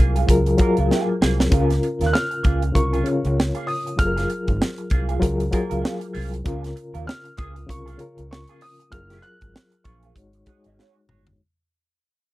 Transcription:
Already playing: F#3 A#3 F4 G#4 A#4 F6
0.00 C2 F4 G#4
0.16 A#3 F4 G#4, closed hi-hat
0.27 C#2 F#3 F4 G#4 A#4, muted clean electric guitar stroke, kick, closed hi-hat
0.46 muted clean electric guitar stroke, closed hi-hat
0.58 F#3 A#3 F4 G#4 A#4, kick, closed hi-hat
0.62 A#4
0.77 C#2 A#3 F4 A#4, closed hi-hat
0.91 A#3 F4 G#4, snare
1.08 muted clean electric guitar stroke
1.22 C2 A#3 F4 G#4, snare
1.40 muted clean electric guitar stroke, snare
1.50 C#2 C#3 A#3 C#4 F4 G#4 A#4, kick, closed hi-hat
1.70 muted clean electric guitar stroke, snare, closed hi-hat
1.83 muted clean electric guitar stroke, closed hi-hat
2.01 D#2 A#3 F4 A#4, snare, closed hi-hat
2.06 F#6
2.13 F6, snare
2.31 muted clean electric guitar stroke, closed hi-hat
2.43 C#2 A#3 F4 G#4, kick, closed hi-hat
2.62 muted clean electric guitar stroke, closed hi-hat
2.73 C2 C#3 C#4 F4 A#4 C#6, muted clean electric guitar stroke, kick, closed hi-hat
2.93 A#3 F4 G#4, closed hi-hat
3.04 C#3 C#4 F4 C#5, muted clean electric guitar stroke, closed hi-hat
3.25 C#2, muted clean electric guitar stroke, closed hi-hat
3.37 muted clean electric guitar stroke, snare
3.55 A#3 F4 G#4, closed hi-hat
3.67 D#6, muted clean electric guitar stroke, open hi-hat
3.86 muted clean electric guitar stroke, closed hi-hat
3.96 F#1 F#3 F4 G#4 A4 F6, muted clean electric guitar stroke, kick, closed hi-hat
4.07 A#4
4.16 A#3 F4 G#4, snare, closed hi-hat
4.30 muted clean electric guitar stroke, closed hi-hat
4.48 G#1, muted clean electric guitar stroke, kick, closed hi-hat
4.61 muted clean electric guitar stroke, snare
4.78 muted clean electric guitar stroke, closed hi-hat
4.90 C2 A#3 F4 G#4, kick, closed hi-hat
5.09 A#3 F4 G#4, closed hi-hat
5.20 C#2 F#3 F4 G#4 A#4, muted clean electric guitar stroke, kick, closed hi-hat
5.40 muted clean electric guitar stroke, closed hi-hat
5.51 F#3 A#3 F4 G#4 A#4, kick, closed hi-hat
5.70 C#2 A#3 F4 A#4, closed hi-hat
5.82 A#3 F4 G#4, snare
6.01 muted clean electric guitar stroke, closed hi-hat
6.13 C2 A#3 F4 G#4, open hi-hat
6.32 muted clean electric guitar stroke, closed hi-hat
6.44 C#2 C#3 A#3 C#4 F4 G#4 A#4, kick, closed hi-hat
6.63 muted clean electric guitar stroke, snare, closed hi-hat
6.75 muted clean electric guitar stroke, closed hi-hat
6.94 D#2 A#3 F4 A#4, closed hi-hat
7.06 F6, muted clean electric guitar stroke, snare
7.24 muted clean electric guitar stroke, closed hi-hat
7.37 C#2 A#3 F4 G#4 D#6, kick, closed hi-hat
7.55 muted clean electric guitar stroke, closed hi-hat
7.67 C2 C#3 C#4 F4 A#4 C#6, muted clean electric guitar stroke, kick, closed hi-hat
7.86 A#3 F4 G#4, closed hi-hat
7.97 C#3 C#4 F4 A#4, muted clean electric guitar stroke, closed hi-hat
8.18 C#2, muted clean electric guitar stroke, closed hi-hat
8.31 C#6, muted clean electric guitar stroke, snare
8.47 A#3 F4 G#4, closed hi-hat
8.61 D#6, muted clean electric guitar stroke, open hi-hat
8.80 muted clean electric guitar stroke, closed hi-hat
8.90 F#1 F#3 F4 G#4 A#4 F6, muted clean electric guitar stroke, kick, closed hi-hat
9.10 A#3 F4 G#4, snare, closed hi-hat
9.22 F#6, muted clean electric guitar stroke, closed hi-hat
9.41 G#1, muted clean electric guitar stroke, kick, closed hi-hat
9.54 muted clean electric guitar stroke, snare
9.72 muted clean electric guitar stroke, closed hi-hat
9.84 A#1 A#3 F4 G#4 C#6, kick, closed hi-hat
10.03 A#3 F4 G#4, closed hi-hat
10.15 G#1 G#3 D#4 F#4 C#5, muted clean electric guitar stroke, kick, closed hi-hat
10.33 muted clean electric guitar stroke, closed hi-hat
10.46 G#3 D#4 F#4 G#4 C#5 D#5, kick, closed hi-hat
10.64 G#1 F#4 G#4 D#5, closed hi-hat
10.79 F#4 G#4 C#5, snare
10.97 muted clean electric guitar stroke
11.09 G1 F#4 G#4 C#5, mid tom
11.27 muted clean electric guitar stroke, floor tom

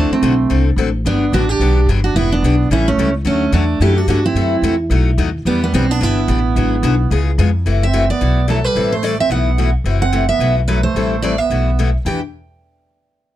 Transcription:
Already playing: D3 A3 C4 D4 F#4 A4
0.11 A3 C4, muted upright bass stroke
0.22 B1 D3 A3 C4 F#4 A4
0.50 C2 D3 A3 C4 F#4 A4
0.76 A1 D3 A3 C4 F#4 A4
1.05 G1 D3 F#3 B3 D4 G4
1.32 A1 D3 F#3 B3 D4 F#4 G4
1.37 D4
1.49 D4 G4
1.60 B1 D3 F#3 B3 D4 G4
1.86 G1 D3 F#3 B3 D4 G4
2.04 D4 F#4
2.14 E1 E3 B3 D4 E4 G4
2.32 B3 D4
2.42 B1 E3 B3 D4 G4
2.70 A1 E3 G3 C#4 E4 A4
2.88 A3 C#4
2.98 C#2 E3 G3 C#4 E4 A4
3.25 D2 D3 F#3 A3 C#4 F#4
3.52 E2 D3 F#3 A3 C#4 D4 F#4
3.80 F#2 D3 F#3 A3 C#4 E4 F#4 G4
3.96 D4 F#4
4.07 G2 D3 F#3 A3 C#4 D4 F#4
4.25 C4 E4
4.34 F#2 C3 E3 A3 E4 F#4
4.62 E2 C3 E3 A3 E4 F#4
4.90 B1 B2 F#3 A3 D#4 F#4
5.18 D#2 B2 F#3 A3 D#4 F#4
5.45 E2 E3 G3 B3 D4 G4
5.63 G3 B3
5.73 B1 E3 G3 B3 C4 D4 G4
5.89 B3 D4
6.00 G1 E3 B3 D4 E4 G4
6.28 A1 E3 B3 D4 G4
6.56 G#1 D3 F#3 B3 F#4 G#4
6.83 B1 D3 F#3 B3 F#4 G#4
7.11 C#2 C#3 G#3 B3 F4 G#4
7.38 F2 C#3 G#3 B3 F4 G#4
7.66 F#1 C3 E3 A3 E4 F#4
7.83 C4 E5
7.93 C3 E3 A3 E4 F#4
8.10 B3 D5
8.21 B1 B2 E3 A3 E4 F#4
8.48 B2 E3 F#3 A3 E4 F#4 A4
8.64 G3 B4
8.76 A1 E3 G3 C4 E4 A4
8.92 A3 C5
9.03 E3 G3 A3 C4 E4 A4 D5
9.19 C4 E5
9.30 B1 B2 E3 A3 B3 E4 F#4 F#5
9.58 B2 E3 A3 E4 F#4
9.84 F#1 C3 E3 A3 E4 F#4
10.01 C4 F#5
10.12 C3 E3 A3 E4 F#4
10.28 B3 E5
10.39 B1 B2 E3 A3 E4 F#4
10.68 B2 E3 F#3 A3 E4 F#4 B4
10.83 A3 C5
10.95 A1 E3 G3 C4 E4 A4
11.22 E3 G3 A3 C4 E4 A4 D5
11.38 B3 E5
11.50 B1 B2 E3 A3 E4 F#4
11.79 B2 E3 A3 E4 F#4
12.05 E2 E3 B3 D4 G4 G5

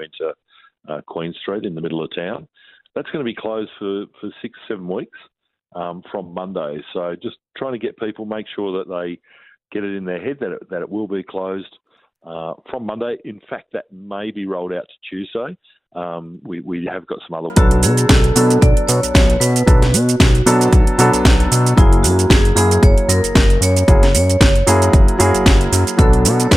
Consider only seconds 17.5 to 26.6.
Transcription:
17.56 B1 F#3 B3 D4 F#4 A4, kick, closed hi-hat, shaker
17.71 closed hi-hat
17.83 B2 G#4, open hi-hat, shaker
17.97 closed hi-hat, shaker
18.09 B1 A4, kick, snare, closed hi-hat, shaker
18.24 closed hi-hat
18.36 B2 F#3 B3 D4 A4, open hi-hat, shaker
18.50 closed hi-hat, shaker
18.62 B1 D5, kick, closed hi-hat, shaker
18.77 closed hi-hat
18.88 B2 C#5, open hi-hat, shaker
19.03 B1, closed hi-hat, shaker
19.14 B1 C#5, kick, snare, closed hi-hat, shaker
19.30 closed hi-hat
19.40 B2 B4, open hi-hat, shaker
19.56 closed hi-hat, shaker
19.66 B1 F#3 B3 D4 A4, kick, closed hi-hat, shaker
19.82 snare, closed hi-hat
19.93 B2 F#4, open hi-hat, shaker
20.09 closed hi-hat, shaker
20.20 B1, kick, snare, closed hi-hat, shaker
20.35 closed hi-hat
20.46 B2 F#3 B3 D4 A4, open hi-hat, shaker
20.61 closed hi-hat, shaker
20.73 B1, kick, closed hi-hat, shaker
20.87 closed hi-hat
20.98 B2 F#3 B3 D4 A4, open hi-hat, shaker
21.13 B1, closed hi-hat, shaker
21.25 B1, kick, snare, closed hi-hat, shaker
21.40 closed hi-hat
21.52 B2, open hi-hat, shaker
21.66 closed hi-hat, shaker
21.76 F#1 F#3 A#3 E4 G#4, kick, closed hi-hat, shaker
21.93 closed hi-hat
22.03 F#2 F#4, open hi-hat, shaker
22.19 closed hi-hat, shaker
22.30 F#1 G#4, kick, snare, closed hi-hat, shaker
22.45 closed hi-hat
22.55 F#2 F#3 A#3 E4 G#4, open hi-hat, shaker
22.71 closed hi-hat, shaker
22.83 F#1 C#5, kick, closed hi-hat, shaker
22.98 closed hi-hat
23.09 F#2 A#4, open hi-hat, shaker
23.23 F#1, closed hi-hat, shaker
23.35 F#1 A#4, kick, snare, closed hi-hat, shaker
23.50 closed hi-hat
23.61 F#2 C#5, open hi-hat, shaker
23.76 closed hi-hat, shaker
23.88 F#1 F#3 A#3 E4 G#4, kick, closed hi-hat, shaker
24.03 snare, closed hi-hat
24.14 F#2 C#5, open hi-hat, shaker
24.30 closed hi-hat, shaker
24.41 F#1, kick, snare, closed hi-hat, shaker
24.56 closed hi-hat
24.67 F#2 F#3 A#3 E4 G#4, open hi-hat, shaker
24.82 closed hi-hat, shaker
24.93 F#1, kick, closed hi-hat, shaker
25.08 closed hi-hat
25.19 F#2 F#3 A#3 E4 G#4, open hi-hat, shaker
25.35 F#1, closed hi-hat, shaker
25.46 F#1, kick, snare, closed hi-hat, shaker
25.61 closed hi-hat
25.72 F#2, open hi-hat, shaker
25.87 closed hi-hat, shaker
25.97 B1 F#3 B3 D4 A4, kick, closed hi-hat, shaker
26.13 closed hi-hat
26.25 B2, open hi-hat, shaker
26.40 closed hi-hat, shaker
26.45 C#5
26.51 B1 B4, kick, snare, closed hi-hat, shaker

